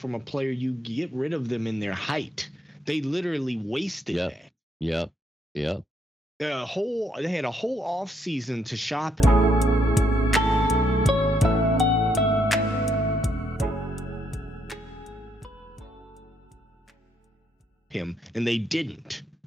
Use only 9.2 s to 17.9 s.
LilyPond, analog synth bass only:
\new Staff \with { instrumentName = "Analog synth bass" } { \clef bass \time 6/8 \key fis \minor \tempo 4. = 55 a,,4 gis,,4 b,,8 gis,,8 | a,,4 gis,,4. e,,8 | fis,,4 e,,4 gis,,8 e,,8 | fis,,4 e,,4. e,,8 | }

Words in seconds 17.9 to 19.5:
him, and they didn't.